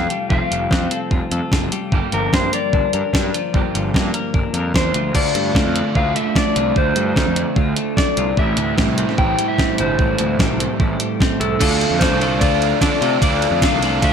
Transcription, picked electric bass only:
0.30 F1
0.51 F1
0.71 F2
1.11 F1
1.32 F2
1.52 F#1
1.93 G1
2.13 G1
2.33 G2
2.74 G1
2.94 G2
3.13 G2
3.54 G1
3.75 G1
3.94 G2
4.34 G1
4.54 F2
4.74 E2
4.95 D2
5.15 D2
5.35 G2
5.55 D2
5.65 F2
5.96 D2
6.56 C2
6.76 D2
6.96 G2
7.16 D2
7.27 F2
7.57 D2
8.18 C2
8.37 A1
8.58 D2
8.78 A1
8.87 C2
9.18 A1
9.80 G1
9.99 A1
10.20 D2
10.39 A1
10.50 C2
10.79 A1
11.41 C2
11.60 D2
11.91 F2
12.11 C2
12.41 D2
12.81 D3
13.01 C3
13.22 D2
13.51 F2
13.72 C2
14.02 D2

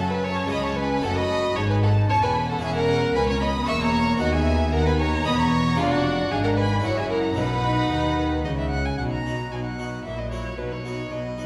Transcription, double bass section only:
Already playing: F#2
0.50 C#2
1.03 F#1
1.56 G#1
2.09 E1
2.62 E1
3.15 C#2
3.68 E1
4.21 D#2
4.73 D#2
5.25 E1
5.77 F1
6.30 G#1
6.83 F#1
7.36 B1
7.90 D#2
8.44 C#2
8.98 B1
9.51 B1
10.05 A#1
10.58 B1
11.10 B1

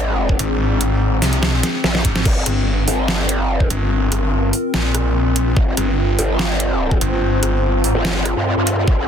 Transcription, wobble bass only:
Already playing: G#1
1.84 A#1
2.25 G1
2.88 G1
3.45 F#1
5.57 G1
6.19 G1
7.95 G1
8.36 G2
8.57 G2
8.88 G#1

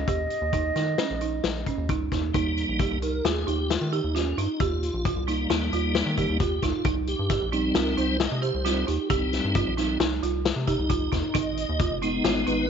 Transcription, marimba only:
0.08 G4
0.53 D#4
0.76 D#4
0.99 C#4
1.22 D#4
1.67 C#4
1.90 D#4
2.12 D#4
2.34 D#4
2.80 G4
3.02 D#4
3.25 F4
3.47 D#4
3.93 G4
4.15 F4
4.38 D#4
4.60 G4
5.05 F4
5.28 D#4
5.50 D#4
5.73 F4
6.18 G4
6.40 F4
6.63 D#4
6.85 D#4
7.30 G4
7.52 D#4
7.75 F4
7.97 D#4
8.42 G4
8.65 F4
8.87 D#4
9.10 G4
9.55 F4
9.77 D#4
10.00 D#4
10.23 F4
10.67 G4
10.90 F4
11.12 D#4
11.34 D#4
11.79 F4
12.02 D#4
12.24 F4
12.47 D#4

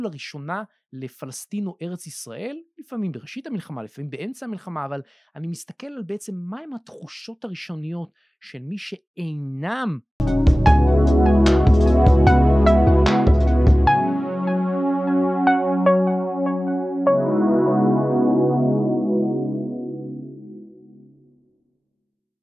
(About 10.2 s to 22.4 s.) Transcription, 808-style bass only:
Already playing: D#1
10.47 D#1
10.67 C#2
11.67 C#2
12.07 C#2
12.27 C#2
12.87 C#2
13.27 C#2
13.67 C#2

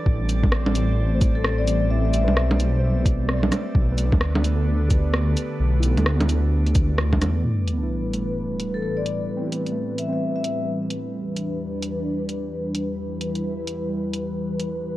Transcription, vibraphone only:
1.35 A4
1.44 A4
1.58 D5
1.90 E5
2.05 E5
2.13 E5
2.28 E5
8.74 A4
8.82 A4
8.97 D5
9.99 E5
10.13 E5
10.36 E5

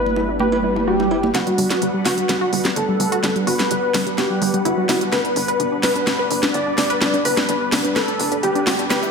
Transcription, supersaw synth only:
Already playing: G3 B3 D4 E4 B4
1.35 G3 B3 D4 B4 F#5
8.90 B3 E4

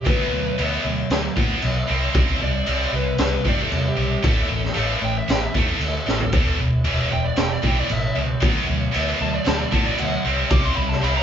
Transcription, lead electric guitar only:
0.09 B4
2.43 D5
2.96 B4
3.23 B4
3.48 D5
3.63 A4
3.89 G4
4.27 A4
5.05 G5
5.18 E5
5.32 G5
5.44 E5
5.57 A4
7.13 G5
7.25 D5
7.40 G5
7.53 D5
7.67 G5
7.79 D5
7.93 E5
9.22 A5
9.34 D5
9.48 A5
9.60 D5
9.72 A5
9.86 D5
10.00 F#5
10.51 D6
10.65 C6
10.76 B5
10.90 A5
11.03 B5
11.17 A#5

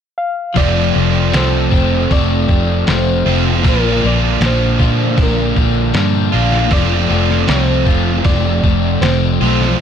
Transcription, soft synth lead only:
0.18 F5
0.57 D5
1.36 C5
2.12 D5
2.89 C5
3.69 A#4
4.07 D5
4.46 C5
5.23 A#4
6.32 F5
6.73 D5
7.48 C5
8.25 D5
9.02 C5

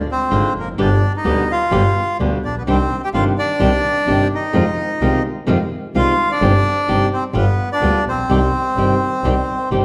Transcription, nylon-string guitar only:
0.31 D3 G#3 D4 F4
0.78 B2 D3 G3 B3 G4
1.24 B2 D3 G3 B3 G4
1.71 B2 D3 G3 B3 G4
2.20 B2 D3 G3 B3 G4
2.67 C3 D#3 G3 D4 G4
3.14 C3 D#3 G3 D4 G4
3.60 C3 D#3 G3 D4 G4
4.07 C3 D#3 G3 D4 G4
4.53 C3 D#3 G#3 C4 F4
5.01 C3 D#3 G#3 C4 F4
5.47 C3 D#3 G#3 C4 F4
5.95 C3 D#3 G#3 C4 F4
6.42 C3 G3 C4 D#4 G4
6.88 C3 G3 C4 D#4 G4
7.34 G3 B3 F4
7.82 G3 B3 F4
8.30 C3 D#3 G3 C4 G4
8.77 C3 D#3 G3 C4 G4
9.24 C3 D#3 G3 C4 G4
9.71 C3 D#3 G3 C4 G4

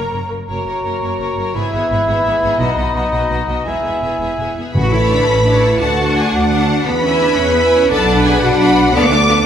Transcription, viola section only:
Already playing: A#3 A#4
0.12 A#3 A#4
0.30 A#3 A#4
0.49 A#3
0.66 A#3
0.85 A#3
1.03 A#3
1.20 A#3
1.37 A#3
1.55 B3
1.72 B3
1.89 B3
2.07 B3
2.25 B3
2.41 B3
2.58 B3
2.77 B3
2.95 B3
3.14 B3
3.31 B3
3.49 B3
3.68 B3
3.85 B3
4.03 B3
4.21 B3
4.39 B3
4.56 B3
4.91 A3 E4
5.45 A3 E4
5.79 A3 D4
5.97 A3 D4
6.51 A3 D4
7.04 E4 B4
7.56 E4 B4
7.90 D4 B4
8.08 D4 B4
8.59 D4 B4
8.94 D4 A4
9.11 D4 A4
9.29 D4 A4

